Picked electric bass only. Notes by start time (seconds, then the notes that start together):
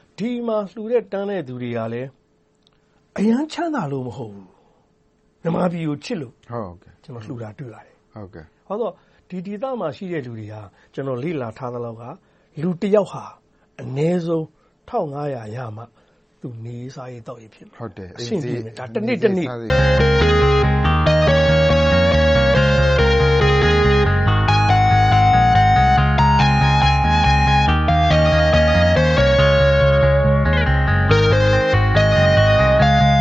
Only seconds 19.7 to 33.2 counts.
19.78 C#2
19.98 C#2
20.20 D#2
20.42 C#2
20.63 C#2
20.85 D#2
21.06 D#2
21.27 D#2
21.48 D#2
21.71 D#2
21.92 F2
22.14 D#2
22.35 C2
22.56 C#2
22.78 C#2
22.99 C#2
23.21 C#2
23.42 C#2
23.63 D#2
23.85 C#2
24.05 F#1
24.26 G#1
24.49 G#1
24.69 G#1
24.91 G#1
25.11 G#1
25.33 A#1
25.54 G#1
25.77 C2
25.98 C#2
26.19 C#2
26.40 C#2
26.61 C#2
26.83 C#2
27.04 D#2
27.26 C#2
27.46 C#2
27.68 D#2
27.89 D#2
28.11 D#2
28.32 D#2
28.54 D#2
28.75 F2
28.97 D#2
29.18 C2
29.39 C#2
29.60 C#2
29.82 C#2
30.03 C#2
30.25 C#2
30.45 D#2
30.68 C#2
30.88 F#1
31.10 G#1
31.30 G#1
31.73 G#1
31.95 G#1
32.16 F#1
32.37 G#1
32.59 C2
32.80 C#2
33.01 C#2